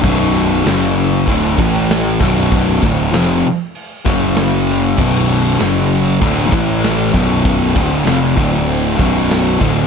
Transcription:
<<
  \new Staff \with { instrumentName = "Distorted electric guitar" } { \clef bass \time 4/4 \key b \minor \tempo 4 = 97 <b,, fis, b,>4 <fis, cis fis>4 <d, a, d>8 <a, e a>4 <b,, fis, b,>8~ | <b,, fis, b,>8 <d, a, d>8 <eis, c eis>8 r4 <fis, cis fis>4. | <b,, fis, b,>4 <fis, cis fis>4 <d, a, d>8 <a, e a>4 <b,, fis, b,>8~ | <b,, fis, b,>8 <d, a, d>8 <eis, c eis>8 <d, a, d>4 <b,, fis, b,>4 <d, a, d>8 | }
  \new Staff \with { instrumentName = "Distorted electric guitar" } { \clef bass \time 4/4 \key b \minor <b,, fis, b,>4 <fis, cis fis>4 <d, a, d>8 <a, e a>4 <b,, fis, b,>8~ | <b,, fis, b,>8 <d, a, d>8 <eis, c eis>8 r4 <fis, cis fis>4. | <b,, fis, b,>4 <fis, cis fis>4 <d, a, d>8 <a, e a>4 <b,, fis, b,>8~ | <b,, fis, b,>8 <d, a, d>8 <eis, c eis>8 <d, a, d>4 <b,, fis, b,>4 <d, a, d>8 | }
  \new Staff \with { instrumentName = "Picked electric bass" } { \clef bass \time 4/4 \key b \minor b,,,4 fis,,4 d,,8 a,,4 b,,,8~ | b,,,8 d,,8 eis,,8 r4 fis,,4. | b,,,4 fis,,4 d,,8 a,,4 b,,,8~ | b,,,8 d,,8 eis,,8 d,,4 b,,,4 d,,8 | }
  \new DrumStaff \with { instrumentName = "Drums" } \drummode { \time 4/4 <cymc bd>4 <hho sn>4 <hho bd>8 bd8 <hho sn>8 bd8 | <hho bd>8 bd8 <hho sn>4 hho8 bd8 <hho sn>8 sn8 | <cymc bd>4 <hho sn>4 <hho bd>8 bd8 <hho sn>8 <bd sn>8 | <hho bd>8 bd8 <hho sn>8 bd8 hho8 bd8 <hho sn>8 <bd sn>8 | }
>>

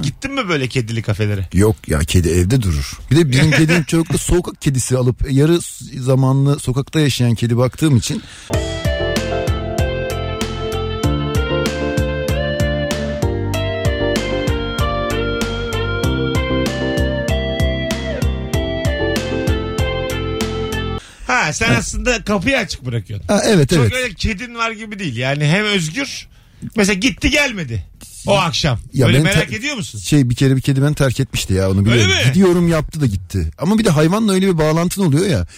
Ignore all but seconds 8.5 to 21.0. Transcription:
<<
  \new Staff \with { instrumentName = "Lead electric guitar" } { \time 4/4 \key f \major \tempo 4 = 96 e''8 d''8 c''8 a'8 c''8 a'4 a'8~ | a'8 bes'8 c''4 d''4. r8 | e''8 d''8 c''8 bes'8 d''8 bes'4 bes'8~ | bes'8 c''8 d''4 e''4. r8 |
e''8 d''8 c''8 a'8 c''8 a'4 a'8 | }
  \new Staff \with { instrumentName = "FM electric piano" } { \time 4/4 \key f \major <e' g' a' e''>8 r16 <f' g' a' e''>8 <g' a' e'' f''>4. r4 r16 | <d' f' a' c''>8 r16 <d' f' a' c''>8 <d' f' a' c''>4. r8. <d' f' g' bes'>8~ | <d' f' g' bes'>8 r16 <d' f' g' bes'>8 <d' f' g' c''>4. r4 r16 | <c' e' g' bes'>8 r16 <c' e' g' c''>8 <c' e' g' bes'>4. r4 r16 |
<c' e' g' a'>8 r16 <e' f' g' a'>8 <c' e' g' a'>4. r4 r16 | }
  \new Staff \with { instrumentName = "FM electric piano" } { \clef bass \time 4/4 \key f \major r1 | d4. r2 g,8~ | g,4 r2. | c4. r2 r8 |
r1 | }
  \new Staff \with { instrumentName = "Clean electric guitar" } { \time 4/4 \key f \major <e g'>8 c'8 f'16 g'16 a8 g'8 c'8 a8 g'8 | <a f'>8 c'8 f'8 a8 f'8 c'8 a8 bes8 | <bes f'>8 d'8 f'8 bes8 f'8 d'8 bes8 f'8 | <e g'>8 c'8 g'8 bes8 g'8 c'8 bes8 g'8 |
<e g'>8 c'8 g'8 a8 g'8 c'8 a8 g'8 | }
  \new Staff \with { instrumentName = "Picked electric bass" } { \clef bass \time 4/4 \key f \major f,,8 r16 f,,16 f,,8 f,,8 f,,8 f,,8 f,,8 f,,8 | d,8 r16 d,16 r8 d,8 d,8 d,8 d,8 g,,8~ | g,,8 r16 g,,16 g,,8 g,,8 g,,8 g,,8 g,,8 g,,8 | c,8 r16 c,16 c,8 c,8 c,8 c,8 c,8 c,8 |
f,,8 r16 f,,16 f,,8 f,,8 f,,8 f,,8 f,,8 f,,8 | }
  \new DrumStaff \with { instrumentName = "Drums" } \drummode { \time 4/4 <cymc hh bd>8 <hh bd>8 <hh sn>8 <hh bd>8 <hh bd>8 hh8 <hh sn>8 hh8 | <hh bd>8 <hh bd>8 <hh sn>8 <hh bd>8 <hh bd>8 <hh bd>8 <hh sn>8 <hh bd>8 | hh8 <hh bd>8 <hh sn>8 <hh bd>8 <hh bd>8 hh8 <hh sn>8 hh8 | <hh bd>8 <hh bd>8 <hh sn>8 <hh bd>8 <hh bd>8 <hh bd>8 <hh sn>8 <hh bd>8 |
<hh bd>8 <hh bd>8 <hh sn>8 <hh bd>8 <hh bd>8 hh8 <hh sn>8 hh8 | }
>>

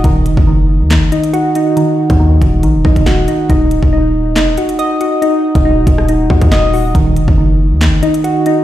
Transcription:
<<
  \new Staff \with { instrumentName = "Synth keys" } { \time 4/4 \key ees \minor \tempo 4 = 139 ees4 ees4 ees8 ees'8 ges'8 ees'8 | ees4 ees4 ees8 ees'8 ges'8 ees'8 | ees'4 ees'4 ees'8 ges'8 ees''8 ges'8 | ees'4 ees'4 ees'8 ges'8 ees''8 ges'8 |
ees4 ees4 ees8 ees'8 ges'8 ees'8 | }
  \new Staff \with { instrumentName = "808-style bass" } { \clef bass \time 4/4 \key ees \minor ees,,8 f,,16 ges,,4 ees,16. ges,,16. r4. | r8. ees,8. ees,,8 bes,,16 ees,,16 bes,,16 ees,,16 ees,,8 r8 | ees,,8 d,,16 ees,,4~ ees,,16 f,,16 ees,,16 r4. | r8. ees,,8. ees,,4 ees,16 ees,16 ees,,4 |
ees,,8 f,,16 ges,,4 ees,16. ges,,16. r4. | }
  \new DrumStaff \with { instrumentName = "Drums" } \drummode { \time 4/4 <hh bd>8 hh16 bd16 r4 <hc hh sn>8 hh16 hh16 hh8 hh8 | hh8. <hh bd>16 r8 <hh bd>8 hh8 bd16 <hh bd>16 <hc hh sn>8 hh8 | <hh bd>8 hh16 bd16 r4 <hc hh sn>8 hh16 hh16 hh8 hh8 | hh8. <hh bd>16 r8 <hh bd>16 ss16 hh8 bd16 <hh bd>16 <hc hh sn>8 hho8 |
<hh bd>8 hh16 bd16 r4 <hc hh sn>8 hh16 hh16 hh8 hh8 | }
>>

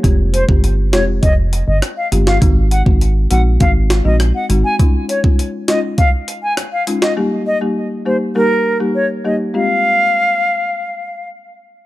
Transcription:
<<
  \new Staff \with { instrumentName = "Flute" } { \time 4/4 \key f \minor \tempo 4 = 101 r8 c''16 r8. des''16 r16 ees''16 r8 ees''16 r16 f''16 r16 f''16 | r8 ges''16 r8. ges''16 r16 f''16 r8 ees''16 r16 ges''16 r16 aes''16 | r8 des''16 r8. ees''16 r16 f''16 r8 aes''16 r16 f''16 r16 ees''16 | r8 ees''16 r8. c''16 r16 bes'8. r16 des''16 r16 ees''16 r16 |
f''2. r4 | }
  \new Staff \with { instrumentName = "Marimba" } { \time 4/4 \key f \minor <aes c' f' g'>8. <aes c' f' g'>16 r8 <aes c' f' g'>16 r4. r16 <aes c' f' g'>16 r16 | <aes c' ees' ges'>8. <aes c' ees' ges'>8. <aes c' ees' ges'>8 <aes c' ees' ges'>8. <aes c' ees' ges'>16 r8 <aes c' ees' ges'>16 r16 | <aes des' ees' f'>8. <aes des' ees' f'>16 r8 <aes des' ees' f'>16 r4. r16 <aes des' ees' f'>16 r16 | <g bes ees' g'>8. <g bes ees' g'>8. <g bes ees' g'>8 <g bes ees' g'>8. <g bes ees' g'>16 r8 <g bes ees' g'>16 r16 |
<aes c' f' g'>1 | }
  \new Staff \with { instrumentName = "FM bass" } { \clef bass \time 4/4 \key f \minor f,,8. g,,8. f,,8 f,,8. g,,16 r8 g,,8 | aes,,8. aes,,8. bes,,8 aes,,8. bes,,8 r16 aes,,16 r16 | r1 | r1 |
r1 | }
  \new DrumStaff \with { instrumentName = "Drums" } \drummode { \time 4/4 <hh bd>8 hh16 bd16 hh8 <hh sn>8 <hh bd>8 hh8 <hh ss>8 hh16 sn16 | <hh bd>8 hh16 bd16 hh8 hh8 <hh bd>8 <hh sn>8 <hh ss>8 hh8 | <hh bd>8 hh16 bd16 hh8 <hh sn>8 <hh bd>8 hh8 <hh ss>8 hh16 sn16 | r4 r4 r4 r4 |
r4 r4 r4 r4 | }
>>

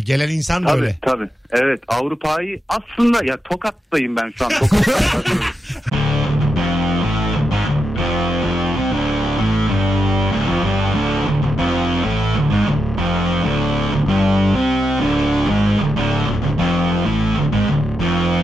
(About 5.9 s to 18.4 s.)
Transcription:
<<
  \new Staff \with { instrumentName = "Distorted electric guitar" } { \clef bass \time 4/4 \key d \minor \tempo 4 = 96 <d, d>8 d,16 d,16 <f, f>8. <a, a>8 d,16 <gis, gis>16 d,8 <f, f>8. | <f, f>8 <c c'>16 <d, d>8. <a, a>8 <g, g>4 <d, d>16 <f, f>16 <g, g>8 | <d, d>8 d,16 d,16 <f, f>8. <a, a>8 d,16 <gis, gis>16 d,8 <f, f>8. | <d, d>8. d,16 <g, g>8. <c c'>8. <d, d>8. <gis, gis>8 d,16 |
<d, d>8 d,16 d,16 <f, f>8. <a, a>8 d,16 <gis, gis>16 d,8 <f, f>8. | }
  \new Staff \with { instrumentName = "Distorted electric guitar" } { \clef bass \time 4/4 \key d \minor <d, d>8 d,16 d,16 <f, f>8. <a, a>8 d,16 <gis, gis>16 d,8 <f, f>8. | <f, f>8 <c c'>16 <d, d>8. <a, a>8 <g, g>4 <d, d>16 <f, f>16 <g, g>8 | <d, d>8 d,16 d,16 <f, f>8. <a, a>8 d,16 <gis, gis>16 d,8 <f, f>8. | <d, d>8. d,16 <g, g>8. <c c'>8. <d, d>8. <gis, gis>8 d,16 |
<d, d>8 d,16 d,16 <f, f>8. <a, a>8 d,16 <gis, gis>16 d,8 <f, f>8. | }
  \new Staff \with { instrumentName = "Fingered electric bass" } { \clef bass \time 4/4 \key d \minor d,,8 d,,16 d,,16 f,,8. a,,8 d,,16 gis,,16 d,,8 f,,8. | f,,8 c,16 d,,8. a,,8 g,,4 d,,16 f,,16 g,,8 | d,,8 d,,16 d,,16 f,,8. a,,8 d,,16 gis,,16 d,,8 f,,8. | d,,8. d,,16 g,,8. c,8. d,,8. gis,,8 d,,16 |
d,,8 d,,16 d,,16 f,,8. a,,8 d,,16 gis,,16 d,,8 f,,8. | }
>>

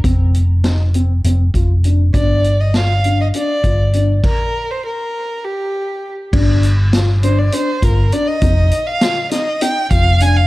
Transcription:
<<
  \new Staff \with { instrumentName = "Violin" } { \time 7/8 \key g \minor \tempo 4 = 100 r2. r8 | d''8. ees''16 f''8. ees''16 d''4 r8 | bes'8. c''16 bes'4 g'4 r8 | r4. c''16 d''16 c''8 bes'8 d''16 ees''16~ |
ees''8. f''8. ees''8 g''8 f''8 aes''16 f''16 | }
  \new Staff \with { instrumentName = "Grand piano" } { \time 7/8 \key g \minor c'4 ees'8 c'8 c'8 f'8 d'8 | d'4 f'8 d'8 d'8 f'8 d'8 | r2. r8 | d'4 f'8 d'8 d'8 f'8 d'8 |
ees'4 f'8 ees'8 ees'8 f'8 d'8 | }
  \new Staff \with { instrumentName = "Fingered electric bass" } { \clef bass \time 7/8 \key g \minor f,,2 f,,8 f,,4 | g,,2 r8 g,,4 | r2. r8 | g,,2 r8 g,,8 r8 |
f,,8 r2 f,,4 | }
  \new DrumStaff \with { instrumentName = "Drums" } \drummode { \time 7/8 <hh bd>8 hh8 <hh sn>8 hh8 hh8 <hh bd>8 hh8 | <hh bd>8 hh8 <hh sn>8 hh8 hh8 <hh bd>8 hh8 | <cymc bd>4 r4 r4. | <cymc bd>8 hh8 <hh sn>8 hh8 hh8 <hh bd>8 hh8 |
<hh bd>8 hh8 <hh sn>8 <hh sn>8 hh8 <hh bd>8 hh8 | }
>>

